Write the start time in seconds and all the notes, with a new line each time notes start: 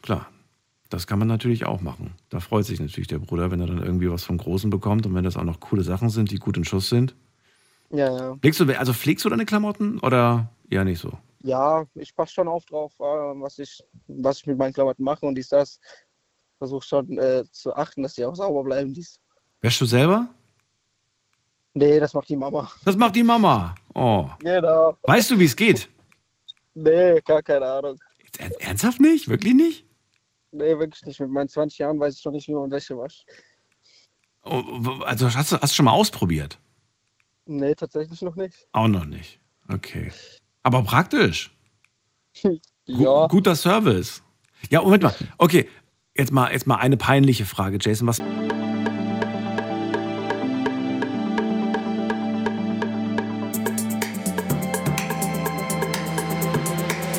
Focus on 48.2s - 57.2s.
Already playing: A2 A3 D4 E4 A4 D5 E5 G5
48.26 G3
48.38 G3
48.50 G4, cross-stick
48.62 G3
48.74 G3
48.86 G4, cross-stick
48.98 G3
49.10 G3
49.22 G4, cross-stick
49.34 G3
49.46 G3
49.58 G4, cross-stick
49.70 G3 E4
49.82 G3
49.94 G4, cross-stick
50.06 G3
50.18 G3
50.30 G4, cross-stick
50.42 G3 C4
50.54 G3
50.66 G4, cross-stick
50.78 G3
50.90 G3
51.02 G4, cross-stick
51.14 G3 A3
51.26 G3
51.38 G4, cross-stick
51.50 G3
51.62 G3
51.74 G4, cross-stick
51.86 G3 A3
51.98 G3
52.10 G4, cross-stick
52.22 G3
52.34 G3
52.46 G4, cross-stick
52.58 G3
52.70 G3
52.82 G4, cross-stick
52.94 G3
53.06 G3
53.18 G4, cross-stick
53.30 G3
53.42 G3
53.54 G3 A3 A4 C5 G5, riser, shaker
53.66 G4, cross-stick, shaker
53.78 G3, open hi-hat, shaker
53.90 G3, shaker
54.02 G4, finger snap, cross-stick, shaker
54.14 G3, shaker
54.26 F#3 G3, open hi-hat
54.38 G4, cross-stick, shaker
54.50 G3 C6, low conga, shaker
54.62 G3, shaker
54.74 G4, cross-stick, open hi-hat
54.86 G3, low conga, shaker
54.98 E3 G3, finger snap, shaker
55.10 G4, cross-stick, shaker
55.22 G3, open hi-hat, shaker
55.34 G3, shaker
55.46 G4, cross-stick, shaker
55.58 G3, shaker
55.70 E3 G3, open hi-hat, shaker
55.82 G4, cross-stick, shaker
55.94 G3, finger snap, shaker
56.06 G3, shaker
56.18 G4, cross-stick, open hi-hat
56.30 G3, shaker
56.42 G3, shaker
56.54 G4, cross-stick, low conga, shaker
56.66 G3, open hi-hat
56.78 G3, shaker
56.90 G4, finger snap, cross-stick, shaker
57.02 G3, shaker
57.14 G3, open hi-hat, shaker